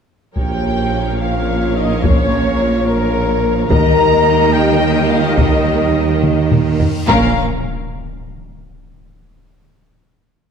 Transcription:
0.36 3.67 A#1 soft
0.36 3.67 A#2 soft
0.36 3.67 F3 soft
0.36 3.66 A#3 soft
0.36 3.66 C#4 medium
0.36 1.17 G4 medium
0.36 3.67 A#4 soft
0.36 3.67 C#5 soft
0.36 3.66 F5 soft
0.36 1.17 G5 medium
0.36 taiko soft
1.20 1.76 F4 medium
1.20 1.76 F5 soft
1.20 1.75 F5 soft
1.75 2.03 D#4 medium
1.75 2.04 D#5 medium
2.02 2.84 C#4 medium
2.02 2.85 C#5 medium
2.02 2.87 C#5 medium
2.02 taiko medium
2.85 3.70 A#3 medium
2.85 3.69 A#4 medium
2.85 3.71 A#4 medium
3.69 6.84 D#2 medium
3.69 6.85 D#3 medium
3.69 6.84 G3 medium
3.69 7.04 A#3 medium
3.69 7.08 D#4 medium
3.69 4.52 A#4 loud
3.69 7.04 A#4 medium
3.69 6.84 A#4 medium
3.69 6.84 D#5 medium
3.69 7.08 G5 medium
3.69 4.52 A#5 medium
3.69 4.54 A#5 medium
3.69 taiko medium
4.52 5.08 G4 medium
4.52 5.10 G5 medium
5.08 5.38 F4 medium
5.08 5.38 F5 medium
5.36 6.23 D#4 medium
5.36 6.21 D#5 medium
5.36 6.23 D#5 medium
5.36 taiko medium
5.36 reverse cymbal soft
6.23 taiko mid medium
6.51 taiko low-mid medium
6.80 taiko low medium
7.08 7.40 A#1 medium
7.08 7.32 A#1 medium
7.08 7.40 A#2 medium
7.08 7.31 A#3 loud
7.08 7.40 A#3 medium
7.08 7.40 C#4 medium
7.08 7.31 A#4 medium
7.08 7.40 A#4 medium
7.08 7.40 F5 medium
7.08 7.39 A#5 medium
7.08 impact medium

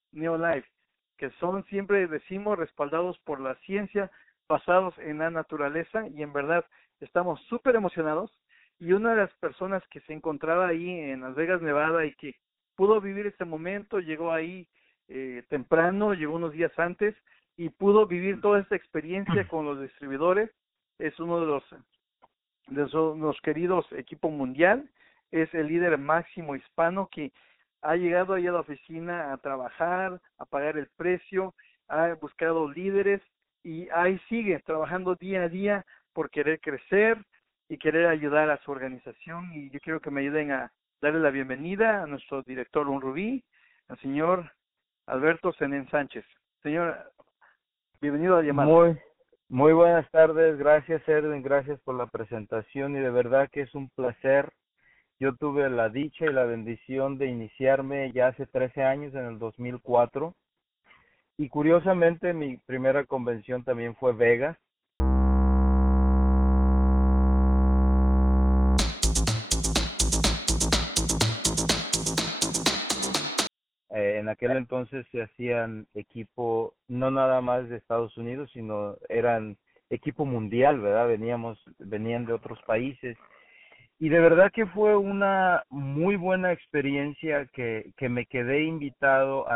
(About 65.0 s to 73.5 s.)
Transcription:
65.00 68.77 C2 medium
68.79 68.87 A1 loud
68.79 snare soft
68.79 shaker medium
69.03 69.11 A1 medium
69.03 closed hi-hat loud
69.03 shaker medium
69.16 69.23 A1 medium
69.16 shaker medium
69.27 69.35 A2 loud
69.27 snare soft
69.27 shaker medium
69.51 69.59 A1 medium
69.51 closed hi-hat loud
69.51 shaker medium
69.64 69.71 A1 medium
69.64 shaker medium
69.76 69.84 A1 loud
69.76 snare soft
69.76 shaker medium
70.00 70.08 A1 medium
70.00 closed hi-hat loud
70.00 shaker medium
70.12 70.20 A1 medium
70.12 shaker medium
70.24 70.32 A1 loud
70.24 snare medium
70.24 shaker medium
70.48 70.56 A1 medium
70.48 closed hi-hat loud
70.48 shaker medium
70.61 70.68 A1 medium
70.61 shaker medium
70.72 70.80 A1 loud
70.72 snare medium
70.72 shaker medium
70.97 71.05 A1 medium
70.97 closed hi-hat loud
70.97 shaker medium
71.09 71.17 A1 medium
71.09 shaker medium
71.21 71.29 A2 medium
71.21 snare medium
71.21 shaker medium
71.45 71.53 A1 medium
71.45 closed hi-hat loud
71.45 shaker medium
71.58 71.65 A1 medium
71.58 shaker medium
71.69 71.77 A1 loud
71.69 snare medium
71.69 shaker medium
71.93 72.01 A1 medium
71.93 closed hi-hat loud
71.93 shaker medium
72.06 72.13 A1 medium
72.06 shaker medium
72.17 72.25 A1 loud
72.17 snare medium
72.17 shaker medium
72.42 72.50 A1 medium
72.42 closed hi-hat loud
72.42 shaker medium
72.54 72.62 A1 medium
72.54 shaker medium
72.66 72.74 C2 loud
72.66 snare medium
72.66 shaker medium
72.90 72.98 C2 loud
72.90 snare medium
72.90 closed hi-hat loud
72.90 shaker medium
73.03 73.10 C2 medium
73.03 shaker medium
73.14 73.22 G1 loud
73.14 snare medium
73.14 shaker medium
73.39 73.46 C2 medium
73.39 snare medium
73.39 closed hi-hat loud
73.39 shaker medium

